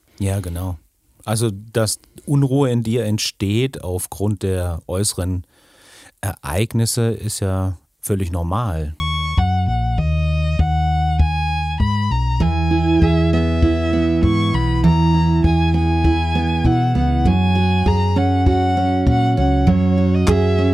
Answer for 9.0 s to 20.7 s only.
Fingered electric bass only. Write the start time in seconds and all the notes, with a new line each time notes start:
Already playing: D#2
9.38 F#2
9.67 A#1
9.98 D#2
10.59 D#2
11.80 G#2
12.10 B1
12.41 E2
13.02 E2
14.22 G#2
14.53 B1
14.83 E2
15.44 E2
16.65 B2
16.95 C#2
17.25 F#2
17.86 F#2
19.07 A#2
19.38 C#2
19.67 F#2
20.28 F#2